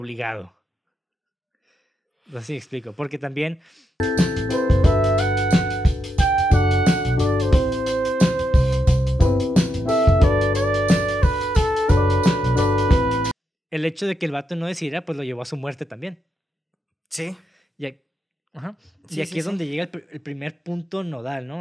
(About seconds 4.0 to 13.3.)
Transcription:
Already playing: C4 E4 G4 A4 B4
4.00 G6, closed hi-hat
4.17 muted fingered electric bass stroke, snare, tambourine
4.36 A1, closed hi-hat
4.49 C4 E4 G4 B4 C5, closed hi-hat, tambourine
4.70 F#1, kick, closed hi-hat
4.83 G1 D4 F#4 A4 B4 E5, kick, closed hi-hat, tambourine
5.04 closed hi-hat
5.18 F#5, closed hi-hat, tambourine
5.37 closed hi-hat
5.51 snare, tambourine
5.70 closed hi-hat
5.85 kick, closed hi-hat, tambourine
6.04 closed hi-hat
6.18 G5, kick, closed hi-hat, tambourine
6.38 muted fingered electric bass stroke, closed hi-hat
6.50 F#1 D4 F#4 A4 D5 F#5, kick, closed hi-hat, tambourine
6.71 closed hi-hat
6.86 snare, tambourine
7.05 B1, closed hi-hat
7.17 G1 D4 F#4 A4 D5, closed hi-hat, tambourine
7.23 D5
7.40 C5, closed hi-hat
7.51 A1 C4 E4 G4 C5, kick, closed hi-hat
7.72 closed hi-hat
7.86 closed hi-hat, tambourine
8.05 closed hi-hat
8.20 snare, tambourine
8.39 muted fingered electric bass stroke, closed hi-hat
8.54 C2, kick, open hi-hat, tambourine
8.72 closed hi-hat
8.87 C2, kick, closed hi-hat, tambourine
9.07 closed hi-hat
9.19 G1 B3 E4 G4 B4, kick, closed hi-hat, tambourine
9.26 C4
9.40 closed hi-hat
9.55 muted fingered electric bass stroke, snare, tambourine
9.74 A1, closed hi-hat
9.86 C4 E4 G4 A4 E5, open hi-hat, tambourine
10.07 F#1, kick, closed hi-hat
10.20 G1 D4 F#4 A4 B4, kick, closed hi-hat
10.24 D5
10.41 closed hi-hat
10.55 D5, closed hi-hat, tambourine
10.74 closed hi-hat
10.88 snare, tambourine
11.08 closed hi-hat
11.23 B4, kick, open hi-hat, tambourine
11.41 closed hi-hat
11.55 A4, kick, closed hi-hat, tambourine
11.76 closed hi-hat
11.88 F#1 D4 F#4 A4 B4 C#5, kick, closed hi-hat, tambourine
11.97 D5
12.10 closed hi-hat
12.23 snare, tambourine
12.43 B1, closed hi-hat
12.56 G1 D4 F#4 A4 B4 D5, closed hi-hat, tambourine
12.78 closed hi-hat
12.89 A1 C4 E4 G4 B4, kick, closed hi-hat, tambourine
13.11 closed hi-hat
13.24 closed hi-hat, tambourine

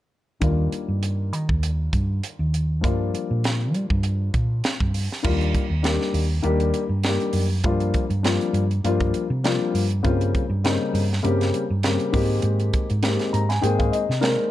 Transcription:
0.40 D#2 D#3 G3 A#3 D4 F4, kick, closed hi-hat
0.72 closed hi-hat
0.88 G2
1.03 closed hi-hat
1.33 D#3, closed hi-hat
1.49 D#2, kick
1.63 closed hi-hat
1.93 G2, kick, closed hi-hat
2.23 closed hi-hat
2.39 D#2
2.54 closed hi-hat
2.81 G2 F3 G3 A#3 D4 F4, kick, closed hi-hat
3.14 muted fingered electric bass stroke, closed hi-hat
3.31 A#2
3.44 snare, closed hi-hat
3.74 G3, closed hi-hat
3.90 G2, kick
4.03 closed hi-hat
4.34 A#2, kick, closed hi-hat
4.64 snare, closed hi-hat
4.80 G2, kick
4.94 open hi-hat
5.12 snare
5.23 D#2 D#3 G3 A#3 D4 F4, kick, crash
5.41 closed hi-hat
5.55 kick, closed hi-hat
5.70 D#2
5.83 D#3 G3 A#3 D4 G4, snare, closed hi-hat
6.02 snare
6.14 D#2, open hi-hat
6.42 D#2 D#3 G3 A#3 D4 G4, closed hi-hat
6.60 closed hi-hat
6.74 closed hi-hat
6.89 G2
7.03 D#3 G3 A#3 D4 G4, snare, closed hi-hat
7.20 closed hi-hat
7.33 F#2, open hi-hat
7.64 G2 F3 G3 A#3 D4 F4, kick, closed hi-hat
7.80 closed hi-hat
7.94 kick, closed hi-hat
8.10 G2, closed hi-hat
8.23 F3 G3 A#3 D4 F4, snare, closed hi-hat
8.41 closed hi-hat
8.53 G2, closed hi-hat
8.71 closed hi-hat
8.84 G2 F3 G3 A#3 D4 F4, closed hi-hat
9.00 kick, closed hi-hat
9.14 closed hi-hat
9.30 C3
9.44 F3 G3 A#3 D4 F4, snare, closed hi-hat
9.74 G2, open hi-hat
9.91 closed hi-hat
10.03 G2 C#3 G3 A#3 C4 F4, kick, closed hi-hat
10.21 closed hi-hat
10.35 kick, closed hi-hat
10.49 G2
10.64 C#3 G3 A#3 C4 D#4, snare, closed hi-hat
10.94 G2, open hi-hat
11.13 snare
11.23 G2 C#3 G3 A#3 C4 G4, closed hi-hat
11.41 snare, closed hi-hat
11.54 closed hi-hat
11.70 G2
11.83 C#3 G3 A#3 C4 G4, snare, closed hi-hat
12.00 closed hi-hat
12.12 G#2 D#3 G#3 A#3 C4 G4, kick, open hi-hat
12.42 G#2, closed hi-hat
12.60 closed hi-hat
12.73 kick, closed hi-hat
12.90 G#2, closed hi-hat
13.02 D#3 G#3 A#3 C4 G4, snare, closed hi-hat
13.19 snare, closed hi-hat
13.33 G#2 A#5, closed hi-hat
13.49 G#5, snare, closed hi-hat
13.61 G#2 D#3 G#3 A#3 C4 G#4 G5, closed hi-hat
13.79 F5, kick, closed hi-hat
13.92 D#5, closed hi-hat
14.09 C3, snare
14.20 D#3 G#3 A#3 C4 A#4 D5, snare, closed hi-hat

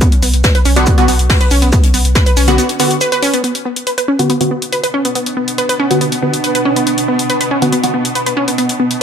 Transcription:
0.01 B3, kick, closed hi-hat, shaker
0.12 closed hi-hat
0.23 B1 B3, open hi-hat, shaker
0.34 B1, closed hi-hat
0.44 B4, kick, snare, closed hi-hat, shaker
0.55 B4, closed hi-hat
0.65 B1 C#4, open hi-hat, shaker
0.76 B1 D3 B3 F#4, snare, closed hi-hat
0.86 B3, kick, closed hi-hat, shaker
0.98 D3 B3 F#4, closed hi-hat
1.08 B1 B3, open hi-hat, shaker
1.19 B1, closed hi-hat
1.30 B4, kick, snare, closed hi-hat, open hi-hat
1.41 B4, closed hi-hat
1.50 B1 C#4, open hi-hat, shaker
1.62 B1 B3, closed hi-hat
1.72 B3, kick, closed hi-hat, shaker
1.84 closed hi-hat
1.94 B1 B3, open hi-hat, shaker
2.05 B1, closed hi-hat
2.15 B4, kick, snare, closed hi-hat, shaker
2.26 B4, closed hi-hat
2.37 B1 C#4, open hi-hat, shaker
2.47 B1 D3 B3 F#4, snare, closed hi-hat
2.58 B3, closed hi-hat, shaker
2.69 closed hi-hat
2.79 D3 B3 F#4, open hi-hat, shaker
2.91 closed hi-hat
3.01 B4, closed hi-hat, shaker
3.12 B4, closed hi-hat
3.23 C#4, open hi-hat, shaker
3.34 B3, closed hi-hat
3.44 B2 B3 D4, closed hi-hat
3.55 closed hi-hat
3.65 B3
3.76 closed hi-hat
3.84 B4, closed hi-hat
3.98 B4, closed hi-hat
4.08 C#4
4.19 D3 B3 F#4, closed hi-hat
4.30 B3, closed hi-hat
4.41 D3 B3 F#4 F#5, closed hi-hat
4.51 B3
4.62 closed hi-hat
4.73 B4, closed hi-hat
4.84 B4, closed hi-hat
4.94 C#4
5.05 B3, closed hi-hat
5.15 B3, closed hi-hat
5.26 closed hi-hat
5.37 B3
5.48 closed hi-hat
5.58 B4, closed hi-hat
5.69 B4, closed hi-hat
5.80 C#4
5.91 D3 B3 F#4, closed hi-hat
6.01 B3, closed hi-hat
6.12 closed hi-hat
6.22 D3 B3 F#4
6.34 closed hi-hat
6.44 B4, closed hi-hat
6.55 B4, closed hi-hat
6.65 C#4
6.76 B3, closed hi-hat
6.87 B3, closed hi-hat
6.98 closed hi-hat
7.08 B3
7.19 closed hi-hat
7.30 B4, closed hi-hat
7.41 B4, closed hi-hat
7.51 C#4
7.62 D3 B3 F#4, closed hi-hat
7.72 B3, closed hi-hat
7.83 D3 B3 F#4, closed hi-hat
7.94 B3
8.05 closed hi-hat
8.15 B4, closed hi-hat
8.26 B4, closed hi-hat
8.37 C#4
8.48 B3, closed hi-hat
8.58 B3, closed hi-hat
8.69 closed hi-hat
8.80 B3
8.91 closed hi-hat

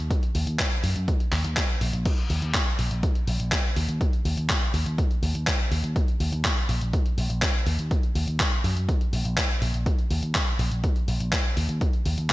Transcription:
0.11 kick, closed hi-hat
0.23 closed hi-hat
0.35 D#2, open hi-hat
0.47 D#2, closed hi-hat
0.59 kick, clap, closed hi-hat
0.71 closed hi-hat
0.84 F#2, open hi-hat
0.96 F#2, closed hi-hat
1.08 kick, closed hi-hat
1.20 closed hi-hat
1.32 D#2, clap, open hi-hat
1.44 D#2, closed hi-hat
1.57 kick, clap, closed hi-hat
1.81 A#1, open hi-hat
1.93 A#1, closed hi-hat
2.06 kick, closed hi-hat, crash
2.18 closed hi-hat
2.30 D#2, open hi-hat
2.42 D#2, closed hi-hat
2.54 kick, clap, closed hi-hat
2.79 A#1, open hi-hat
2.91 A#1, closed hi-hat
3.03 kick, closed hi-hat
3.15 closed hi-hat
3.27 A#1, open hi-hat
3.40 A#1, closed hi-hat
3.52 kick, clap, closed hi-hat
3.76 D#2, open hi-hat
3.89 D#2, closed hi-hat
4.01 kick, closed hi-hat
4.13 closed hi-hat
4.25 D#2, open hi-hat
4.37 D#2, closed hi-hat
4.50 kick, clap, closed hi-hat
4.74 D#2, open hi-hat
4.86 D#2, closed hi-hat
4.98 kick, closed hi-hat
5.11 closed hi-hat
5.23 D#2, open hi-hat
5.35 D#2, closed hi-hat
5.47 kick, clap, closed hi-hat
5.71 D#2, open hi-hat
5.84 D#2, closed hi-hat
5.96 kick, closed hi-hat
6.08 closed hi-hat
6.20 D#2, open hi-hat
6.32 D#2, closed hi-hat
6.45 kick, clap, closed hi-hat
6.69 A#1, open hi-hat
6.81 A#1, closed hi-hat
6.93 kick, closed hi-hat
7.06 closed hi-hat
7.18 A#1, open hi-hat
7.30 A#1, closed hi-hat
7.42 kick, clap, closed hi-hat
7.67 D#2, open hi-hat
7.79 D#2, closed hi-hat
7.91 kick, closed hi-hat
8.03 closed hi-hat
8.15 D#2, open hi-hat
8.27 D#2, closed hi-hat
8.40 kick, clap, closed hi-hat
8.64 F#2, open hi-hat
8.76 F#2, closed hi-hat
8.89 kick, closed hi-hat
9.01 closed hi-hat
9.13 A#1, open hi-hat
9.25 A#1, closed hi-hat
9.37 kick, clap, closed hi-hat
9.62 A#1, open hi-hat
9.74 A#1, closed hi-hat
9.86 kick, closed hi-hat
9.98 closed hi-hat
10.11 D#2, open hi-hat
10.23 D#2, closed hi-hat
10.35 kick, clap, closed hi-hat
10.59 A#1, open hi-hat
10.71 A#1, closed hi-hat
10.84 kick, closed hi-hat
10.96 closed hi-hat
11.08 A#1, open hi-hat
11.20 A#1, closed hi-hat
11.33 kick, clap, closed hi-hat
11.57 D#2, open hi-hat
11.69 D#2, closed hi-hat
11.81 kick, closed hi-hat
11.93 closed hi-hat
12.06 D#2, open hi-hat
12.18 D#2, closed hi-hat

